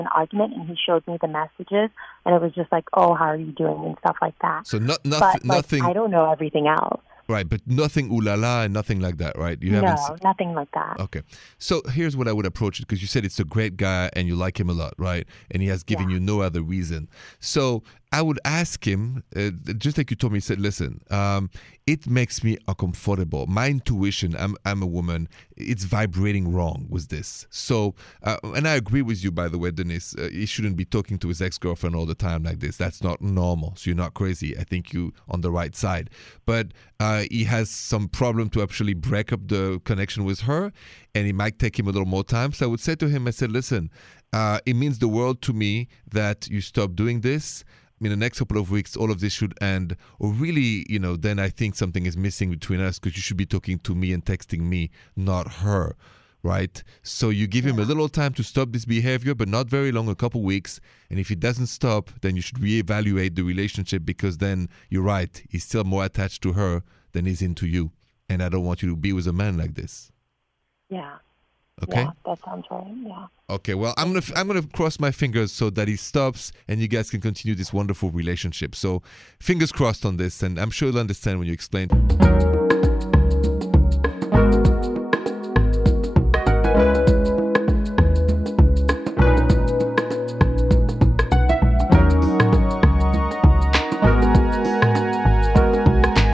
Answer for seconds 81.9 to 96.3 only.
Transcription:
81.92 log drum bass A#1, low conga
82.10 floor tom, high bongo, shaker
82.20 log drum bass D#2, synth keys F#3 C#4 D#4, kick, low conga, shaker
82.25 synth keys A#4
82.40 shaker
82.53 low bongo
82.70 cross-stick, low bongo, shaker
82.83 kick, high bongo, shaker
83.01 shaker
83.13 log drum bass C#2, kick, cross-stick
83.31 shaker
83.44 low conga, shaker
83.61 high bongo, shaker
83.74 log drum bass C#2, kick, low bongo
83.92 shaker
84.04 cross-stick, high bongo, shaker
84.21 low bongo, shaker
84.32 log drum bass G#1, synth keys G#3 B3 F#4, low conga
84.37 synth keys A#4
84.52 high bongo, shaker
84.65 kick, low conga, shaker
84.83 shaker
84.96 low bongo
85.13 cross-stick, low bongo, shaker
85.26 high bongo, shaker
85.43 shaker
85.56 log drum bass G#1, cross-stick
85.73 shaker
85.86 kick, low conga, shaker
86.04 high bongo, shaker
86.16 log drum bass B1, kick, low bongo
86.34 synth keys F#4 D#5, cross-stick, shaker
86.46 log drum bass G#1, synth keys A#4 F#5, high bongo, shaker
86.64 synth keys B4 G#5, low bongo, shaker
86.75 log drum bass C#2, synth keys G#3 C#4 E4, low conga
86.80 synth keys B4
86.95 high bongo, shaker
87.07 kick, low conga, shaker
87.25 shaker
87.38 low bongo
87.55 cross-stick, low bongo, shaker
87.68 kick, high bongo, shaker
87.86 shaker
87.98 log drum bass D#2, kick, cross-stick
88.16 shaker
88.29 low conga, shaker
88.46 high bongo, shaker
88.59 log drum bass C#2, kick, low bongo
88.77 shaker
88.89 cross-stick, high bongo, shaker
89.06 low bongo, shaker
89.17 log drum bass B1, synth keys A#2 C#4 D4, low conga
89.22 synth keys B4
89.27 synth keys D#4
89.37 high bongo, shaker
89.50 kick, low conga, shaker
89.68 shaker
89.80 low bongo, shaker
89.98 cross-stick, low bongo, shaker
90.11 high bongo, shaker
90.28 shaker
90.41 log drum bass A#1, kick, cross-stick, shaker
90.58 shaker
90.71 kick, low conga, shaker
90.89 high bongo, shaker
91.01 log drum bass A#1, kick, low bongo, shaker
91.19 cross-stick, shaker
91.31 log drum bass B1, synth keys F#5, high bongo, shaker
91.49 synth keys E5, low bongo, shaker
91.62 log drum bass A#1, low conga
91.79 high bongo, shaker
91.90 log drum bass D#2, synth keys F3 C#4 D#4, analog synth pad D#5 F#5 A#5 C#6, kick, low conga, shaker
91.95 synth keys F#3 A#4
92.10 shaker
92.22 open hi-hat, low bongo
92.40 cross-stick, mid tom, shaker
92.53 kick, high bongo, shaker
92.70 shaker
92.83 log drum bass C#2, kick, cross-stick
93.00 shaker
93.13 low conga, shaker
93.31 high bongo, shaker
93.44 log drum bass C#2, kick, low bongo
93.61 shaker
93.74 cross-stick, clap, high bongo, shaker
93.91 low bongo, shaker
94.02 log drum bass G#1, synth keys G#3 B3 F#4, analog synth pad G#5, low conga
94.07 synth keys A#4
94.22 high bongo, shaker
94.34 kick, low conga, shaker
94.52 shaker
94.65 open hi-hat, low bongo
94.82 cross-stick, mid tom, shaker
94.95 high bongo, shaker
95.13 shaker
95.25 log drum bass G#1
95.43 shaker
95.55 synth keys G#3 B3 F#4 A#4, kick, low conga, shaker
95.73 high bongo, shaker
95.86 log drum bass B1, kick, low bongo
96.04 cross-stick, shaker
96.16 log drum bass G#1, clap, high bongo, shaker

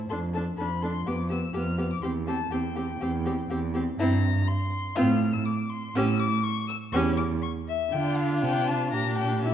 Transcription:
0.09 cello F2, viola D4, violin A4 C6
0.33 viola D4, violin A4 A5
0.58 cello F2, viola D4, violin A4 B5
0.82 viola D4, violin A4 C6
1.07 cello F2, viola B3, violin G4 D6
1.30 viola B3, violin G4 E6
1.54 cello F2, viola B3, violin G4 F6
1.78 viola B3, violin G4
1.93 violin D6
2.03 cello E2, viola C4, violin G4 C6
2.27 viola C4, violin G4 A5
2.51 cello E2, viola C4, violin G4 G5
2.76 viola C4, violin G4
3.01 cello E2, viola C4, violin G4
3.26 viola C4, violin G4
3.50 cello E2, viola C4, violin G4
3.74 viola C4, violin G4
3.99 cello G2, viola C4, violin E4 A#5
4.47 violin C6
4.96 cello A2, viola C4, violin F4 F6
5.33 violin E6
5.45 violin D6
5.70 violin C6
5.95 cello A2, viola C#4, violin G4 E6
6.19 violin D6
6.43 violin C#6
6.68 violin E6
6.92 cello E2, viola C#4, violin G4 C#6
7.17 violin D6
7.42 violin C#6
7.68 violin E5
7.92 cello D3, viola D4, violin F4 G5
8.17 violin F5
8.42 cello C3, violin G5
8.67 violin A5
8.92 cello A#2, viola D4, violin G4 A#5
9.17 violin G5
9.44 viola E4, violin E5

